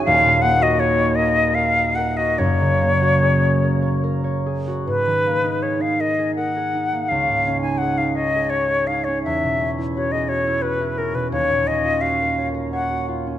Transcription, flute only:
\new Staff \with { instrumentName = "Flute" } { \time 3/4 \key gis \minor \tempo 4 = 83 eis''8 fis''16 dis''16 cis''8 dis''8 eis''8 fis''16 dis''16 | cis''2 r4 | b'4 cis''16 eis''16 dis''8 fis''4 | eis''8. gis''16 fis''16 eis''16 dis''8 cis''8 eis''16 cis''16 |
e''4 cis''16 dis''16 cis''8 b'8 ais'16 b'16 | cis''8 dis''8 eis''8. r16 fis''8 r8 | }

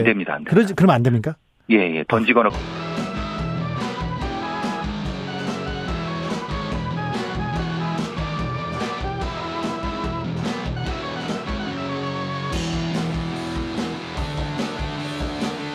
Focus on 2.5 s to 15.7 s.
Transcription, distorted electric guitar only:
\new Staff \with { instrumentName = "Distorted electric guitar" } { \clef bass \time 4/4 \key e \mixolydian \tempo 4 = 145 <e, b, e>4 r8 <gis, dis gis>8 <e, b,>8 <e, b,>8 <b, fis b>8 <e, b,>8 | <e, b, e>4 r8 <gis, dis gis>8 <fis, cis fis>2 | <e, b, e>4 r8 <gis, dis gis>8 <e, b,>8 <e, b,>8 <b, fis b>8 <e, b,>8 | <e, b, e>4 r8 <gis, dis gis>8 <e, b,>8 <e, b,>8 <b, fis b>8 <e, b,>8 |
<e, b, e>4 r8 <gis, dis gis>8 <e, b,>8 <e, b,>8 <b, fis b>8 <e, b,>8 | <e, b, e>4 r8 <gis, dis gis>8 <fis, cis fis>2 | <e, b, e>4 <e, b, e>8 <e, b, e>8 <e, b, e>4 <e, b, e>8 <e, b, e>8 | <d a d'>4 <d a d'>8 <d a d'>8 <d a d'>4 <d a d'>8 <d a d'>8 | }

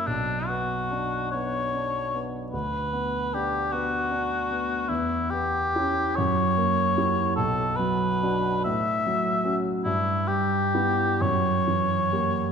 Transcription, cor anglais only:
\new Staff \with { instrumentName = "Cor anglais" } { \time 6/8 \key b \minor \tempo 4. = 49 d'8 fis'4 cis''4 r8 | b'4 g'8 fis'4. | e'8 g'4 cis''4. | a'8 b'4 e''4 r8 |
e'8 g'4 cis''4. | }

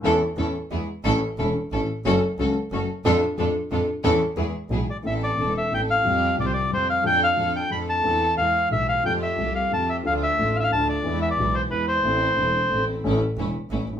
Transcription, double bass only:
\new Staff \with { instrumentName = "Double bass" } { \clef bass \time 3/4 \key a \major \tempo 4 = 180 e,8 r8 e,8 r8 e,8 r8 | a,,8 r8 e,,8 r8 a,,8 r8 | fis,,8 r8 cis,8 r8 fis,,8 r8 | f,8 r8 f,8 r8 f,8 r8 |
e,8 r8 e,8 r8 b,,8 r8 | \key a \minor a,,4 e,,4 a,,4 | f,4 c,4 f,4 | f,4 f,4 f,4 |
e,4 e,4 b,,4 | f,4 c,4 f,4 | d,4 a,,4 d,4 | e,4 b,,4 e,4 |
a,,4 e,,4 a,,4 | \key a \major a,,8 r8 e,,8 r8 a,,8 gis,,8 | }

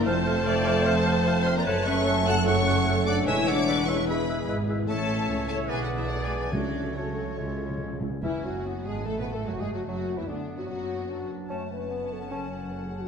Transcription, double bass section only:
\new Staff \with { instrumentName = "Double bass section" } { \clef bass \time 4/4 \key f \major \tempo 4 = 148 f,,1 | \key fis \minor fis,,1 | e,,2. gis,,4 | a,,4 cis,4 b,,2 |
cis,2 cis,4. r8 | e,,8 fis,,4 gis,,8 a,,8 r8 fis,,8 r8 | fis,,8. r16 d,8. r16 fis,,4. r8 | fis,,1 | }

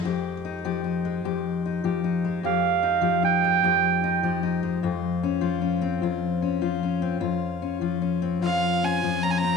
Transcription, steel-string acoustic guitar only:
\new Staff \with { instrumentName = "Steel-string acoustic guitar" } { \time 6/8 \key f \minor \tempo 4. = 50 << { <aes g'>8 ees'16 g'16 ees'16 aes16 g'8 ees'16 g'16 ees'16 aes16 | g'8 ees'16 g'16 ees'16 aes16 g'8 ees'16 g'16 ees'16 aes16 | f'8 des'16 f'16 des'16 c'16 f'8 des'16 f'16 des'16 c'16 | f'8 des'16 f'16 des'16 c'16 f'8 des'16 f'16 des'16 c'16 | } \\ { f,8. f8. f,8. f8. | f,8. f8. f,8. f8. | f,8. f8. f,8. f8. | f,8. f8. f,8. f8. | } >> }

